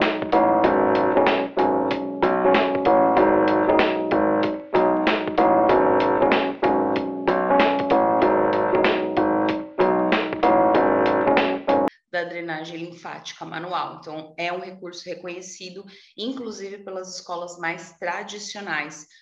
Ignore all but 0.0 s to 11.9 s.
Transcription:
Already playing: tine electric piano B2 F#3 G#3 D#4
0.02 snare, closed hi-hat
0.22 kick
0.32 grand piano A1, tine electric piano B2 F#3 G#3 D#4, closed hi-hat
0.64 grand piano G#1, tine electric piano B2 F#3 G#3 C#4, kick, closed hi-hat
0.95 closed hi-hat
1.15 grand piano F#1, tine electric piano B2 F#3 G#3 C#4, kick
1.26 snare, closed hi-hat
1.57 grand piano G#1, tine electric piano B2 F#3 G#3 C#4, closed hi-hat
1.91 kick, closed hi-hat
2.22 grand piano B1, kick, closed hi-hat
2.44 tine electric piano B2 F#3 G#3 C#4
2.54 snare, closed hi-hat
2.75 kick
2.85 grand piano A1, kick, closed hi-hat
3.16 grand piano G#1, tine electric piano B2 F#3 G#3 D#4, kick, closed hi-hat
3.48 closed hi-hat
3.67 grand piano F#1, tine electric piano B2 F#3 G#3 D#4, kick
3.79 snare, closed hi-hat
4.11 grand piano G#1, kick, closed hi-hat
4.43 kick, closed hi-hat
4.73 grand piano B1, tine electric piano B2 F#3 G#3 D#4, kick, closed hi-hat
5.07 snare, closed hi-hat
5.27 kick
5.38 grand piano A1, tine electric piano B2 F#3 G#3 D#4, closed hi-hat
5.69 grand piano G#1, tine electric piano B2 F#3 G#3 C#4, kick, closed hi-hat
6.00 closed hi-hat
6.20 grand piano F#1, tine electric piano B2 F#3 G#3 C#4, kick
6.32 snare, closed hi-hat
6.62 grand piano G#1, tine electric piano B2 F#3 G#3 C#4, kick, closed hi-hat
6.96 kick, closed hi-hat
7.27 grand piano B1, kick, closed hi-hat
7.49 tine electric piano B2 F#3 G#3 C#4
7.60 snare, closed hi-hat
7.79 kick, closed hi-hat
7.90 grand piano A1, kick, closed hi-hat
8.21 grand piano G#1, tine electric piano B2 F#3 G#3 D#4, kick, closed hi-hat
8.53 closed hi-hat
8.72 grand piano F#1, tine electric piano B2 F#3 G#3 D#4, kick
8.84 snare, closed hi-hat
9.16 grand piano G#1, kick, closed hi-hat
9.48 kick, closed hi-hat
9.78 grand piano B1, tine electric piano B2 F#3 G#3 D#4, kick, closed hi-hat
10.12 snare, closed hi-hat
10.33 kick
10.43 grand piano A1, tine electric piano B2 F#3 G#3 D#4, closed hi-hat
10.74 grand piano G#1, tine electric piano B2 F#3 G#3 C#4, kick, closed hi-hat
11.06 closed hi-hat
11.26 grand piano F#1, tine electric piano B2 F#3 G#3 C#4, kick
11.37 snare, closed hi-hat
11.67 grand piano G#1, tine electric piano B2 F#3 G#3 C#4, closed hi-hat

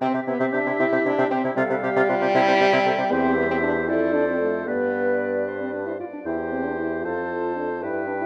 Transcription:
0.00 bassoon C3, french horn C4, oboe C4, clarinet G4, flute E5
0.14 bassoon C3, oboe G4
0.27 bassoon C3, french horn B3, oboe E4
0.39 bassoon C3, oboe C4, french horn C4
0.52 bassoon C3, french horn D4, oboe G4
0.66 bassoon C3, oboe E4
0.79 bassoon C3, oboe C4, french horn E4
0.92 bassoon C3, oboe G4
1.06 bassoon C3, french horn D4, oboe E4
1.18 bassoon C3, oboe C4
1.30 bassoon C3, french horn C4, oboe G4
1.44 bassoon C3, oboe E4
1.56 bassoon C3, french horn G3, oboe F4, clarinet A4, flute F5
1.70 bassoon C3, oboe B4
1.83 bassoon C3, clarinet G4, oboe G4
1.96 bassoon C3, oboe F4
2.09 bassoon C3, clarinet F4, oboe B4
2.21 bassoon C3, oboe G4
2.35 bassoon C3, clarinet E4, oboe E4, flute E5
2.47 bassoon C3, oboe C5
2.60 bassoon C3, clarinet G4, oboe G4
2.73 bassoon C3, oboe E4
2.86 bassoon C3, clarinet A4, oboe C5
2.98 bassoon C3, oboe G4
3.11 bassoon E2, french horn C4, clarinet G4, oboe C5, flute E5
3.37 french horn B3
3.51 french horn C4
3.63 french horn D4
3.88 bassoon F2, french horn E4, clarinet A4, oboe C5, flute D5
4.14 french horn D4
4.28 french horn C4
4.41 french horn A3
4.67 bassoon G2, french horn B3, clarinet B4, oboe B4, flute D5
5.46 clarinet C5
5.60 french horn C4
5.72 french horn D4, clarinet B4
5.87 french horn E4, clarinet C5
6.00 french horn F4, clarinet D5
6.13 french horn D4
6.25 bassoon E2, french horn E4, clarinet G4, oboe C5, flute G5
6.52 french horn C4
6.66 french horn D4
6.78 french horn E4
7.04 bassoon F2, french horn F4, clarinet A4, oboe C5, flute A5
7.56 french horn D4
7.82 bassoon G2, french horn E4, clarinet B4, oboe B4, flute G5
8.07 french horn D4
8.21 french horn E4

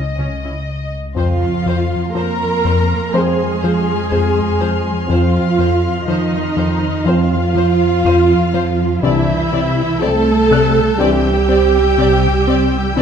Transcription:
Already playing: synth drone C#2, violin section D#5, grand piano D#6
0.18 double bass section C#2, cello section C#3, viola section C#4
0.44 cello section C#3, viola section C#4 E4
1.15 analog synth bass F2, synth drone F2, double bass section F2, french horn section F3 C4, cello section F3, viola section F4, violin section C5 F5 C6
1.66 analog synth bass F2, violin section C5
2.15 double bass section F2, analog synth bass F3, cello section A#3, viola section A#4, violin section C5 A#5 F6
2.65 analog synth bass F2, violin section C5
3.13 double bass section F2, french horn section F3 C4, analog synth bass F3, cello section G#3, viola section G#4, violin section C5 G#5, grand piano C5 C6
3.62 analog synth bass F3, violin section C5
4.10 analog synth bass F2, double bass section F2, violin section C5
4.61 analog synth bass F3, violin section C5
5.07 analog synth bass F2, synth drone F2, double bass section F2, french horn section F3 C4, cello section F3, viola section F4, violin section C5
5.11 violin section F5
5.59 analog synth bass F2, violin section C5
6.08 double bass section F2, cello section D#3, analog synth bass F3, viola section D#4, violin section C5 D#5
6.57 analog synth bass F2, violin section C5
7.04 double bass section F2, analog synth bass F3, french horn section F3 C4, cello section F3, viola section F4, violin section C5 F5, grand piano C6
7.09 grand piano C5
7.55 analog synth bass F3, violin section C5
8.05 analog synth bass F2, double bass section F2, violin section C5, grand piano D#7
8.54 analog synth bass F3, violin section C5
9.02 double bass section C2, synth drone C2, analog synth bass C3, timpani C3, french horn section E3 D4, cello section E3, viola section E4, violin section D5 E5 E6 G6
9.52 analog synth bass C3, violin section D5
10.01 double bass section C2, cello section A3, analog synth bass C4, viola section A4, violin section D5 A5
10.51 analog synth bass C3, violin section D5, grand piano F#6
10.98 double bass section C2, french horn section E3 D4, cello section G3, analog synth bass C4, viola section G4, violin section D5 G5
11.49 analog synth bass C4, violin section D5
11.98 double bass section C2, analog synth bass C3, violin section D5
12.48 analog synth bass C4, violin section D5
12.96 synth drone C2, double bass section C2, analog synth bass C3, french horn section E3 D4, cello section E3, viola section E4

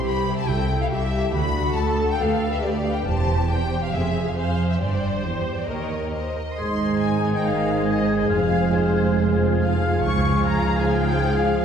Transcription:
Already playing: violin section E4 C5, viola section G4
0.05 cello section C2, violin section B5
0.28 violin section E4 C5
0.38 violin section A5
0.48 double bass section C2, cello section C2, violin section E4 A4 G5, viola section E4
0.69 violin section E4 A4
0.81 violin section F5
0.91 cello section C2, viola section G4, violin section E5
1.12 violin section E4 A4
1.34 cello section D2, double bass section D2, viola section F#4, violin section B5
1.55 violin section F#4 A4
1.76 cello section D2, viola section A4, violin section A5
1.98 violin section F#4 A4
2.11 violin section G5
2.19 cello section D2, double bass section D2, violin section G4 B4 F5, viola section A4
2.43 violin section G4 B4
2.54 violin section E5
2.62 cello section D2, viola section G4, violin section D5
2.85 violin section G4 B4 F5
2.96 violin section G5
3.05 double bass section E1, cello section E2, violin section G4 C5 A5
3.49 violin section G4 C5 G5
3.83 violin section F5
3.93 double bass section F1, cello section F2, violin section G#4 C5 E5, viola section G#4
4.27 violin section F5
4.35 violin section G#4 C5 F5, viola section C5
4.70 violin section E5
4.80 double bass section G1, cello section G2, violin section G4 C5 D5, viola section C5
5.24 cello section E2, violin section G4 C5
5.58 violin section D5
5.68 double bass section D#2, cello section D#2, violin section G4 C#5 D#5, viola section A#4
6.12 violin section C5 D#5
6.36 violin section A#4
6.58 double bass section G#1, trombone section G#2 D#3, cello section G#2, french horn section G#3 G#4, viola section G#3 D#4, clarinet G#4, violin section G#4 C5 C6, oboe D#5, flute section G#6
7.00 violin section G#5
7.34 violin section G5
7.45 violin section F5
7.88 violin section D#5
8.20 violin section D#5
8.30 double bass section F1, cello section F2, trombone section F3, viola section F4, oboe F5, violin section F5
8.74 violin section C5
9.61 violin section F5
10.04 double bass section C#2, cello section C#2, trombone section G#2, viola section F3, french horn section G#3 G#4, violin section G#4 F5 C#6, clarinet G#4, flute section G#6
10.48 violin section A#5
10.81 violin section G#5
10.93 violin section G5
11.33 violin section F5

